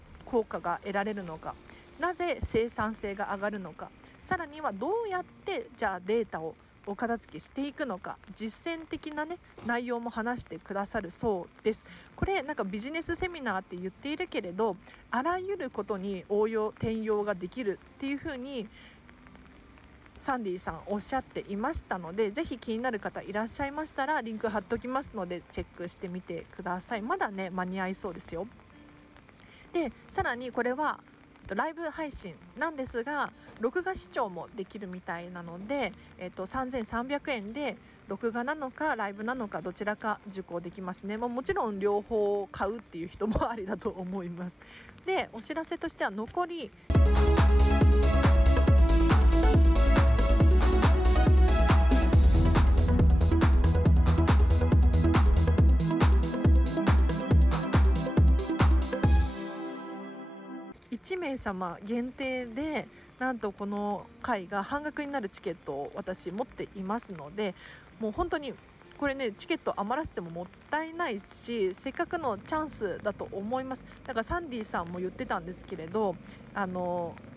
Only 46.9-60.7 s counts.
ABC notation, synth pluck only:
X:1
M:4/4
L:1/16
Q:1/4=139
K:E
V:1 name="Synth pluck"
z16 | z16 | z16 | E, B, E, E B, G E, B E, B, E, E B, G E, B |
E, B, E, E B, G E, B E, B, E, E B, G E, B | E, =C E, E C =G E, =c E, C E, E C G E, c | E, =C E, E C =G E, =c E, C G E E, E E c | E,2 z12 z2 |]